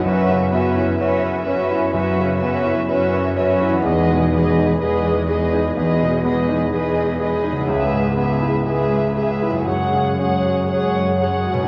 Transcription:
<<
  \new Staff \with { instrumentName = "Violin section" } { \time 4/4 \key fis \mixolydian \tempo 4 = 62 <b' e''>8 <b' e''>8 <b' e''>8 <b' e''>8 <b' e''>8 <b' e''>8 <b' e''>8 <b' e''>8 | <b' dis''>8 <b' dis''>8 <b' dis''>8 <b' dis''>8 <b' dis''>8 <b' dis''>8 <b' dis''>8 <b' dis''>8 | <b' e''>8 <b' e''>8 <b' e''>8 <b' e''>8 <cis'' fis''>8 <cis'' fis''>8 <cis'' fis''>8 <cis'' fis''>8 | }
  \new Staff \with { instrumentName = "Grand piano" } { \time 4/4 \key fis \mixolydian fis,16 cis16 b16 e'16 cis''16 b'16 cis''16 e'16 fis,16 cis16 b16 e'16 cis''16 b'16 cis''16 e'16 | e,16 b,16 b16 dis'16 gis'16 b'16 gis'16 dis'16 e,16 b,16 b16 dis'16 gis'16 b'16 gis'16 dis'16 | cis,16 gis,16 b16 e'16 gis'16 b'16 gis'16 e'16 fis,16 cis16 cis'16 fis'16 gis'16 cis''16 gis'16 fis'16 | }
  \new Staff \with { instrumentName = "Viola section" } { \time 4/4 \key fis \mixolydian <cis' fis'>8 <cis' fis'>8 <cis' fis'>8 <cis' fis'>8 <cis' fis'>8 <cis' fis'>8 <cis' fis'>8 <cis' fis'>8 | <gis gis'>8 <gis gis'>8 <gis gis'>8 <gis gis'>8 <gis gis'>8 <gis gis'>8 <gis gis'>8 <gis gis'>8 | <gis gis'>8 <gis gis'>8 <gis gis'>8 <gis gis'>8 <gis gis'>8 <gis gis'>8 <gis gis'>8 <gis gis'>8 | }
  \new Staff \with { instrumentName = "Harp" } { \time 4/4 \key fis \mixolydian <fis, b e' cis''>1 | <e, b dis' gis'>1 | <cis b e' gis'>2 <fis, cis' fis' gis'>2 | }
  \new Staff \with { instrumentName = "Cello section" } { \clef bass \time 4/4 \key fis \mixolydian fis,4 fis,4 fis,4 fis,4 | e,4 e,4 e,4 e,4 | cis,4 cis,4 fis,4 fis,4 | }
>>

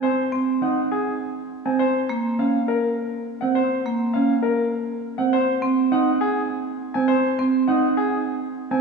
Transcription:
<<
  \new Staff \with { instrumentName = "Grand piano" } { \time 3/4 \key aes \mixolydian \tempo 4 = 102 c''16 r8. ges''16 r16 aes'16 r4 aes''16 | c''16 r8. f''16 r16 bes'16 r4 ges''16 | c''16 r8. f''16 r16 bes'16 r4 ges''16 | c''16 r8. ges''16 r16 aes'16 r4 aes''16 |
c''16 r8. ges''16 r16 aes'16 r4 aes''16 | }
  \new Staff \with { instrumentName = "Clean electric guitar" } { \time 3/4 \key aes \mixolydian r4 ees'16 r4. c'16 | r4 des'16 r4. c'16 | r4 des'16 r4. c'16 | r4 ees'16 r4. c'16 |
r4 ees'16 r4. c'16 | }
  \new Staff \with { instrumentName = "Marimba" } { \time 3/4 \key aes \mixolydian r8 c'16 r2 r16 | r8 bes16 r2 r16 | r8 bes16 r2 r16 | r8 c'16 r2 r16 |
r8 c'16 r2 r16 | }
>>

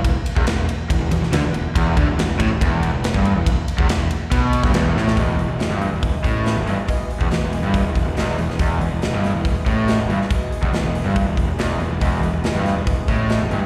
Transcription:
<<
  \new Staff \with { instrumentName = "Steel-string acoustic guitar" } { \clef bass \time 4/4 \key e \major \tempo 4 = 140 r1 | r1 | r1 | <e, b, e gis b gis'>8 <e gis b gis'>8 <e, b, e gis b gis'>8 <e gis b gis'>8 <e gis b gis'>4 <e, b, e gis b gis'>8 <e gis b gis'>8 |
<e, b, e gis b gis'>8 <e gis b gis'>8 <e, b, e gis b gis'>8 <e gis b gis'>8 <e gis b gis'>4 <e, b, e gis b gis'>8 <e gis b gis'>8 | <e, b, e gis b gis'>8 <e gis b gis'>8 <e, b, e gis b gis'>8 <e gis b gis'>8 <e gis b gis'>4 <e, b, e gis b gis'>8 <e gis b gis'>8 | <e, b, e gis b gis'>8 <e gis b gis'>8 <e, b, e gis b gis'>8 <e gis b gis'>8 <e gis b gis'>4 <e, b, e gis b gis'>8 <e gis b gis'>8 | <e, b, e gis b gis'>8 <e gis b gis'>8 <e, b, e gis b gis'>8 <e gis b gis'>8 <e gis b gis'>4 <e, b, e gis b gis'>8 <e gis b gis'>8 | }
  \new Staff \with { instrumentName = "Overdriven electric guitar" } { \clef bass \time 4/4 \key e \major e,16 r8 e,16 e,8 r8 e,16 e,16 e,16 e,16 d16 e,8 r16 | e,8 d16 e,16 e,8 a,16 e,16 e,8. e,8 g,8 e,16~ | e,16 r8 e,16 e,8 r8 b,8. g,16 e,8 a,8 | e,8 e,16 e,16 e,16 g,8 e,8 r16 a,8. e,16 g,16 r16 |
r8. e,16 e,16 e,8 g,8 e,8 e,16 e,8 e,16 e,16 | e,8 e,16 e,16 e,16 g,8 e,8 r16 a,8. e,16 g,16 r16 | r8. e,16 e,16 e,8 g,8 e,8 e,16 e,8 e,16 e,16 | e,8 e,16 e,16 e,16 g,8 e,8 r16 a,8. e,16 g,16 r16 | }
  \new Staff \with { instrumentName = "Overdriven electric guitar" } { \clef bass \time 4/4 \key e \major e,16 r8 e,16 e,8 r8 e,16 e,16 e,16 e,16 d16 e,8 r16 | e,8 d16 e,16 e,8 a,16 e,16 e,8. e,8 g,8 e,16~ | e,16 r8 e,16 e,8 r8 b,8. g,16 e,8 a,8 | e,8 e,16 e,16 e,16 g,8 e,8 r16 a,8. e,16 g,16 r16 |
r8. e,16 e,16 e,8 g,8 e,8 e,16 e,8 e,16 e,16 | e,8 e,16 e,16 e,16 g,8 e,8 r16 a,8. e,16 g,16 r16 | r8. e,16 e,16 e,8 g,8 e,8 e,16 e,8 e,16 e,16 | e,8 e,16 e,16 e,16 g,8 e,8 r16 a,8. e,16 g,16 r16 | }
  \new Staff \with { instrumentName = "Picked electric bass" } { \clef bass \time 4/4 \key e \major e,,16 r8 e,,16 e,,8 r8 e,,16 e,,16 e,,16 e,,16 d,16 e,,8 r16 | e,,8 d,16 e,,16 e,,8 a,,16 e,,16 e,,8. e,,8 g,,8 e,,16~ | e,,16 r8 e,,16 e,,8 r8 b,,8. g,,16 e,,8 a,,8 | e,,8 e,,16 e,,16 e,,16 g,,8 e,,8 r16 a,,8. e,,16 g,,16 r16 |
r8. e,,16 e,,16 e,,8 g,,8 e,,8 e,,16 e,,8 e,,16 e,,16 | e,,8 e,,16 e,,16 e,,16 g,,8 e,,8 r16 a,,8. e,,16 g,,16 r16 | r8. e,,16 e,,16 e,,8 g,,8 e,,8 e,,16 e,,8 e,,16 e,,16 | e,,8 e,,16 e,,16 e,,16 g,,8 e,,8 r16 a,,8. e,,16 g,,16 r16 | }
  \new DrumStaff \with { instrumentName = "Drums" } \drummode { \time 4/4 <bd cymr>8 cymr16 bd16 <cymr sn>8 cymr8 <bd cymr>8 cymr16 sn16 <cymr sn>8 cymr8 | <bd cymr>8 <bd cymr>8 <cymr sn>8 <bd cymr>8 <bd cymr>8 cymr8 <cymr sn>16 bd16 cymr8 | <bd cymr>8 cymr16 bd16 <cymr sn>8 cymr8 <bd cymr>8 cymr16 <bd sn>16 <cymr sn>8 sn16 sn16 | <hho bd>8 hho8 <hho sn>8 hho8 <hho bd>8 <hho bd>8 <hho sn>8 hho8 |
<hho bd>8 hho16 bd16 <hho sn>8 hho8 <hho bd>8 <hho bd>8 <hho sn>8 hho16 sn16 | <hho bd>8 hho8 <hho sn>8 <hho sn>8 <hho bd>8 <hho bd>8 <hho sn>8 hho16 sn16 | <hho bd>8 hho16 bd16 <hho sn>8 hho8 <hho bd>8 <hho bd>8 <hho sn>8 hho8 | <hho bd>8 hho8 <hho sn>8 <hho sn>8 <hho bd>8 <hho bd>8 <hho sn>8 hho8 | }
>>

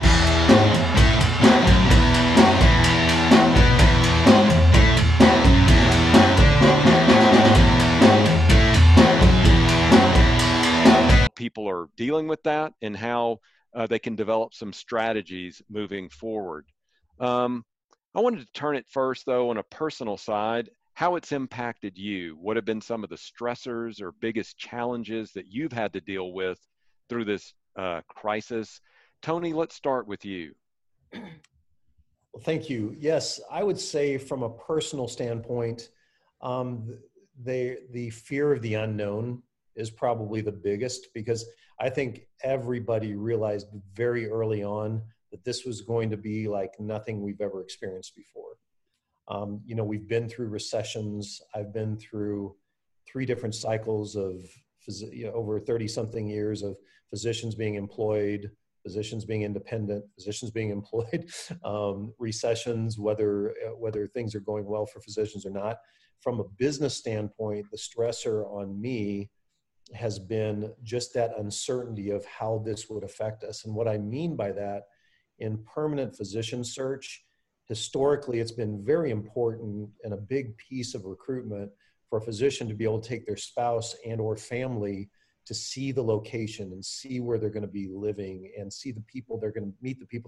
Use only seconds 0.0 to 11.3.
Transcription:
<<
  \new Staff \with { instrumentName = "Distorted electric guitar" } { \clef bass \time 4/4 \key e \major \tempo 4 = 128 <e, e>4 <gis, gis>8 e,8 <a, a>8 e,8 <e, e>8 <fis, fis>8 | <e, e>4 <fis, fis>8 <e, e>2 <b, b>8 | <e, e>4 <gis, gis>8 e,8 <a, a>8 e,8 <e, e>8 <fis, fis>8 | <e, e>4 <fis, fis>8 <d d'>4 <e, e>8 <a, a>8 <gis, gis>8 |
<e, e>4 <gis, gis>8 e,8 <a, a>8 e,8 <e, e>8 <fis, fis>8 | <e, e>4 <fis, fis>8 <e, e>2 <b, b>8 | }
  \new DrumStaff \with { instrumentName = "Drums" } \drummode { \time 4/4 <cymc bd>8 cymr8 <cymr sn>8 cymr8 <bd cymr>8 cymr8 <cymr sn>8 <bd cymr>8 | <bd cymr>8 cymr8 <cymr sn>8 <bd cymr>8 cymr8 cymr8 <cymr sn>8 <bd cymr>8 | <bd cymr>8 cymr8 <cymr sn>8 cymr8 <bd cymr>8 cymr8 <cymr sn>8 <bd cymr>8 | <bd cymr>16 sn16 cymr8 <cymr sn>8 <bd cymr>8 sn8 sn8 sn16 sn16 sn16 sn16 |
<bd cymr>8 cymr8 <cymr sn>16 sn16 cymr8 <bd cymr>8 cymr8 <cymr sn>8 <bd cymr>8 | <bd cymr>8 cymr8 <cymr sn>8 <bd cymr>8 cymr8 cymr8 <cymr sn>8 <bd cymr>8 | }
>>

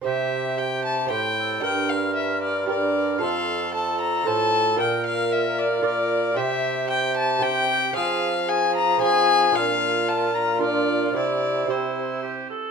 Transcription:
<<
  \new Staff \with { instrumentName = "Violin" } { \time 3/4 \key c \mixolydian \tempo 4 = 114 e''4 g''8 a''8 g''4 | g''8 f''8 e''8 d''8 d''4 | f''4 a''8 bes''8 a''4 | g''8 f''8 e''8 d''8 d''4 |
e''4 g''8 a''8 g''4 | f''4 aes''8 bes''8 aes''4 | f''4 a''8 bes''8 d''4 | d''4 c''4. r8 | }
  \new Staff \with { instrumentName = "Cor anglais" } { \time 3/4 \key c \mixolydian g'4 g'4 g'8 a'8 | bes'2 bes'4 | a'4 a'4 a'4 | bes'2 bes'4 |
g'4 g'4 g'4 | aes'4 aes'4 aes'4 | f'2 f'4 | e'4 e'4 g'8 a'8 | }
  \new Staff \with { instrumentName = "Lute" } { \time 3/4 \key c \mixolydian <c' g' c''>2 <c' g' c''>4 | <d' g' bes'>2 <d' g' bes'>4 | <f' a' c''>2 <f' a' c''>4 | <f' bes' d''>2 <f' bes' d''>4 |
<c' g' c''>2 <c' g' c''>4 | <c' aes' c''>2 <c' aes' c''>4 | <d' f' bes'>2 <d' f' bes'>4 | <c' e' g'>4 <c' e' g'>2 | }
  \new Staff \with { instrumentName = "Lute" } { \clef bass \time 3/4 \key c \mixolydian c2 a,4 | g,2. | f,2 a,4 | bes,2. |
c2. | f2. | bes,2. | c2~ c8 r8 | }
  \new Staff \with { instrumentName = "Bassoon" } { \clef bass \time 3/4 \key c \mixolydian c2 a,4 | g,2. | f,2 a,4 | bes,2. |
c2. | f2. | bes,2. | c2~ c8 r8 | }
>>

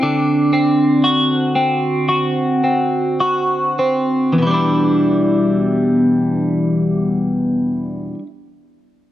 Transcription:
\new Staff \with { instrumentName = "Clean electric guitar" } { \time 4/4 \key e \minor \tempo 4 = 51 d8 c'8 fis'8 c'8 fis'8 c'8 fis'8 c'8 | <e, b, e g d' e'>1 | }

